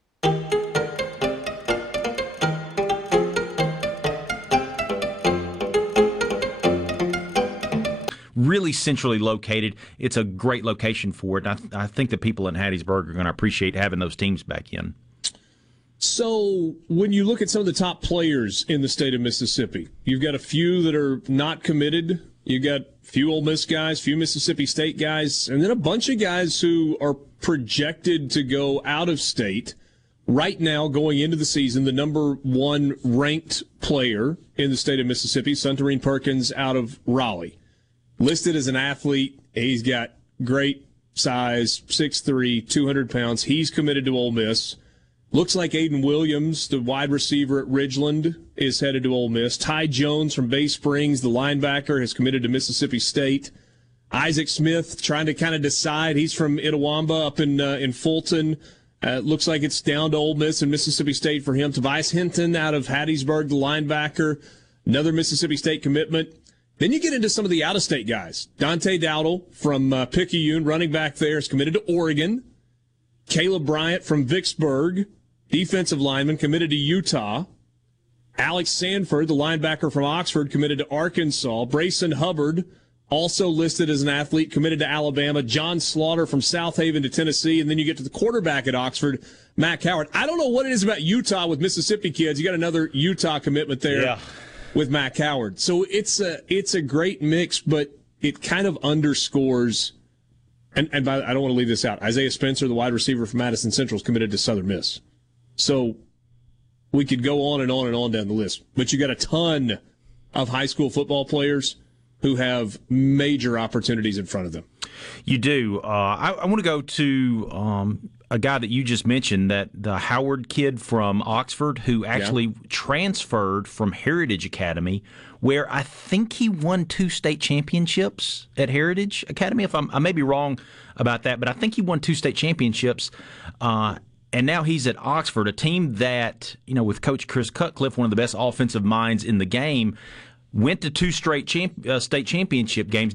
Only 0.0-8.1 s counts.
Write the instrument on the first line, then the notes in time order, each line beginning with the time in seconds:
harpsichord
0.23 D#3 D#4 G4
0.52 G#4
0.75 D3 A#4
0.99 C5
1.22 C3 D5
1.47 D#5
1.68 A#2 D4 F5
1.94 D5
2.05 A#3
2.18 C5
2.41 D#3 D#4 A#4
2.78 G3
2.90 G4
3.12 F3 C4 G#4
3.36 A#4
3.58 D#3 C5
3.83 D5
4.04 D3 D#5
4.30 F5
4.52 C3 C4 G5
4.79 E5
4.90 G2
5.02 D5
5.25 F2 C4 C5
5.61 G2
5.74 G#4
5.96 G#2 C4 G#4
6.21 A#4
6.31 G2
6.42 C5
6.63 F2 C4 D5
6.89 D#5
7.00 F3
7.14 F5
7.36 G2 B3 G5
7.63 D#5
7.72 D2
7.85 D5